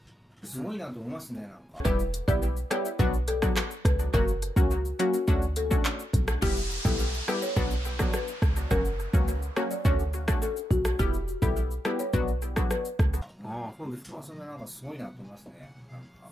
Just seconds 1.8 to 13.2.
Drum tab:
CC |----------------|----------------|x---------------|----------------|
HH |--x---x---x---x-|--x---x---x---x-|----------------|----------------|
SH |xxxxxxxxxxxxxxxx|xxxxxxxxxxxxxxxx|xxxxxxxxxxxxxxxx|xxxxxxxxxxxxxxxx|
CP |------------x---|------------x---|----------------|----------------|
SD |------r----rr-r-|---------------r|------r----rr-r-|------r----r---r|
BD |o--o----o--o--o-|o--o----o--o--o-|o--o----o--o--o-|o--o----o--o--o-|

CC |----------------|
HH |----------------|
SH |xxxxxxxxxxxxxxxx|
CP |----------------|
SD |------r----rr-r-|
BD |o--o----o--o--o-|